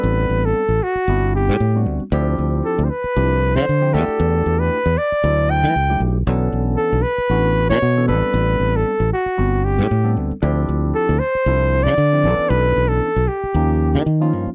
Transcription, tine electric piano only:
\new Staff \with { instrumentName = "Tine electric piano" } { \time 4/4 \key a \dorian \tempo 4 = 115 <g b c' d' a'>4 r4 <g b c' d' e'>4 r16 <g b c' d' fis'>8 r16 | <f c' d' e' g'>4. r8 <f c' d' e' g'>4 r16 <f c' d' e' g'>16 <a d' e' fis' g'>8~ | <a d' e' fis' g'>4 r4 <fis a d' e' a'>4 r16 <fis a d' e' g'>8 r16 | <e b cis' d' a'>4. r8 <e b cis' d' fis'>4 r16 <e b cis' d' a'>16 <g b c' d' a'>8~ |
<g b c' d' a'>4 r4 <g b c' d' fis'>4 r16 <g b c' d' a'>8 r16 | <f c' d' e' g'>4. r8 <f c' d' e' a'>4 r16 <f c' d' e' g'>16 <e b cis' d' a'>8~ | <e b cis' d' a'>4 r4 <eis ais cis' dis' g'>4 r16 <eis ais cis' dis' eis'>8 r16 | }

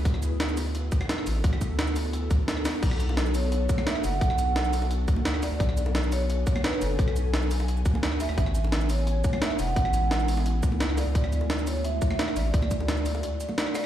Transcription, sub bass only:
\new Staff \with { instrumentName = "Sub bass" } { \clef bass \time 4/4 \key b \dorian \tempo 4 = 173 d,2~ d,8 r4 a,,8 | d,2~ d,8 d,8 r4 | b,,2~ b,,8 r4 fis,,8 | b,,2~ b,,8 d,4~ d,16 d,16 |
b,,2~ b,,8 r4 fis,,8 | b,,2~ b,,8 d,4~ d,16 d,16 | a,,2~ a,,8 r4 e,,8 | a,,2~ a,,8 cis,4~ cis,16 cis,16 |
d,2~ d,8 r4 a,,8 | d,2 r2 | }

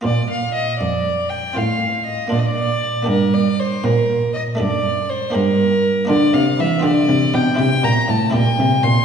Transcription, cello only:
\new Staff \with { instrumentName = "Cello" } { \clef bass \time 6/8 \key bes \major \tempo 4. = 79 bes,4. f,4. | a,4. bes,4. | g,4. bes,4. | fis,4. g,4. |
\key c \mixolydian d8 c8 e8 d8 c8 b,8 | c8 bes,8 a,8 bes,8 c8 bes,8 | }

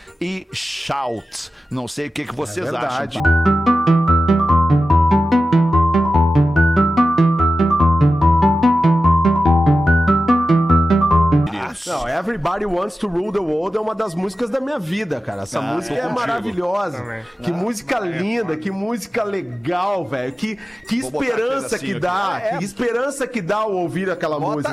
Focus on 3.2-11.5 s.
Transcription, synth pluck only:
\new Staff \with { instrumentName = "Synth pluck" } { \clef bass \time 4/4 \key e \minor \tempo 4 = 145 e,8 g8 b8 e8 e,8 g8 e,8 d8 | e,8 g8 b8 e8 e,8 g8 e,8 d8 | e,8 g8 b8 e8 e,8 g8 e,8 d8 | e,8 g8 b8 e8 e,8 g8 e,8 d8 |
e,8 g8 b8 e8 e,8 g8 e,8 d8 | }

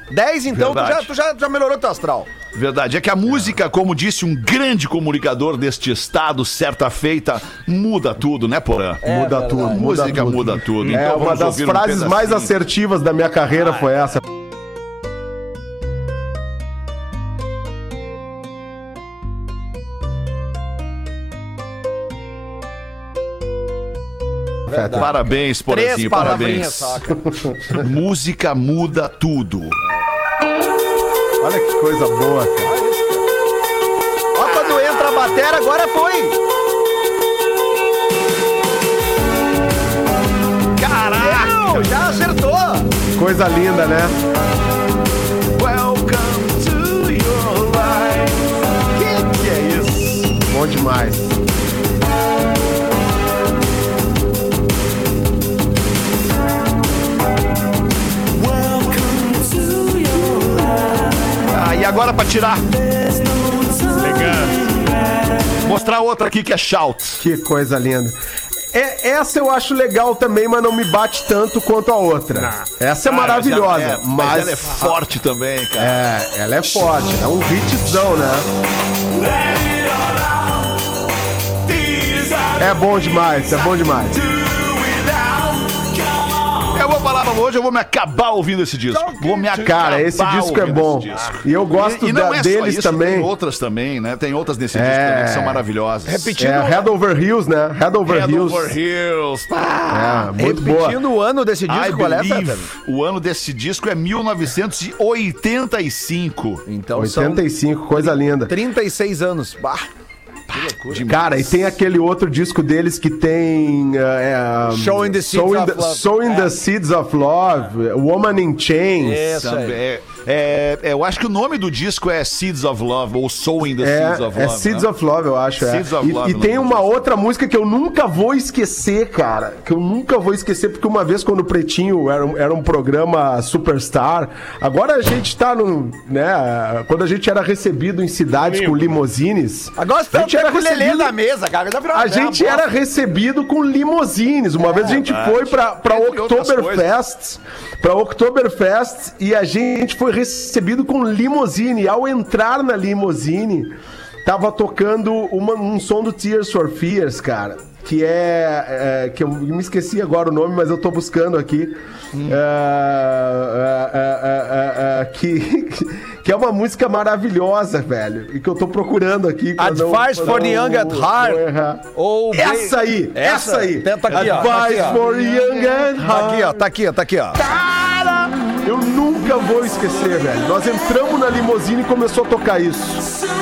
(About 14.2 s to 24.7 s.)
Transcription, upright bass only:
\new Staff \with { instrumentName = "Upright bass" } { \clef bass \time 4/4 \key c \minor \tempo 4 = 114 bes,,4. g,,4 b,,8 c,4~ | c,4. aes,,4. bes,,4~ | bes,,4. g,,4 b,,8 c,4~ | c,4. aes,,4. bes,,4~ |
bes,,4. g,,4 b,,8 c,4 | }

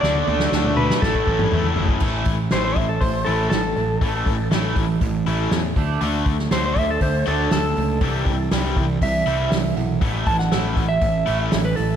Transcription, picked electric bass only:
\new Staff \with { instrumentName = "Picked electric bass" } { \clef bass \time 4/4 \key d \lydian \tempo 4 = 120 d,8 d,8 d,4 a,,8 a,,8 e,8 fis,,8 | a,,8 a,,8 a,,8 a,,8 a,,8 a,,8 a,,8 a,,8 | a,,8 a,,8 a,,8 a,,8 a,,8 a,,8 e,8 d,8 | d,8 d,8 d,8 d,8 d,8 d,8 d,8 cis,8 |
c,8 c,8 c,8 c,8 c,8 c,8 c,8 b,,8 | a,,8 a,,8 a,,8 a,,8 a,,8 a,,8 a,,8 a,,8 | }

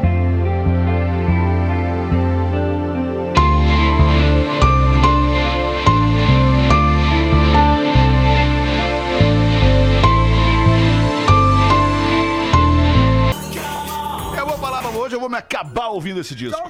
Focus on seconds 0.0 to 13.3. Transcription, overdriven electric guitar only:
\new Staff \with { instrumentName = "Overdriven electric guitar" } { \time 4/4 \key d \minor \tempo 4 = 72 r1 | <d a c' f' a'>2 <a c' f' a'>4 <a c' f' a'>4 | <d a c' f' a'>4. <c' f' a'>8 <a c' f' a'>4 <a c' f' a'>4 | <a, e a c' e' a'>4. <a c' e' a'>8 <a c' e' a'>4 <a c' e' a'>4 | }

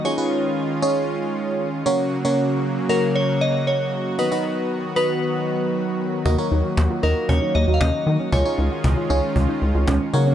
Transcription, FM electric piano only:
\new Staff \with { instrumentName = "FM electric piano" } { \time 4/4 \key des \mixolydian \tempo 4 = 116 <des' ees' f' aes' des''>16 <des' ees' f' aes' ces''>4 r16 <des' ees' f' aes' des''>4.~ <des' ees' f' aes' des''>16 r16 <des bes des' ges' bes' des''>8 | r16 <des bes des' ges' bes' des''>4 r16 <des bes des' ges' bes' des''>4.~ <des bes des' ges' bes' des''>16 r8. | <b dis' fis' b' dis''>16 <b dis' fis' b' dis''>4 r16 <b dis' fis' b' dis''>4.~ <b dis' fis' b' dis''>16 r8. | <bes ees' ges' bes' ees''>16 <bes ees' ges' bes' des''>4 r16 <bes ees' ges' bes' ees''>4.~ <bes ees' ges' bes' ees''>16 r8. |
<des' ees' f' aes' des''>16 <des' ees' f' aes' des''>4 r16 <des' ees' f' aes' des''>4.~ <des' ees' f' aes' des''>16 r16 <bes des' ges' bes' des''>8 | }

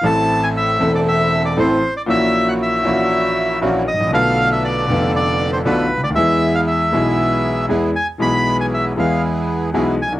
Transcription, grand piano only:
\new Staff \with { instrumentName = "Grand piano" } { \clef bass \time 4/4 \key a \minor \tempo 4 = 118 <a,, a, e a c' a'>4. <e,, e, e a c' a'>4. <a,, a, e a c' a'>8 r8 | <ais,, ais, e ais cis' fis'>4. <ais,, ais, e ais cis' fis'>4. <ais,, ais, e ais cis' fis'>8 r32 gis,,32 a,,32 ais,,32 | <b,, b, d a b f'>4. <f,, f, d a b f'>4. <b,, b, d a b f'>8 r32 cis,32 d,32 dis,32 | <e, e gis b gis'>4. <b,, b, e gis b gis'>4. <e, e gis b gis'>8 r8 |
<b,, b, e gis b gis'>4. <e, e gis b gis'>4. <b,, b, e gis b gis'>8 r32 b,,32 c,32 r32 | }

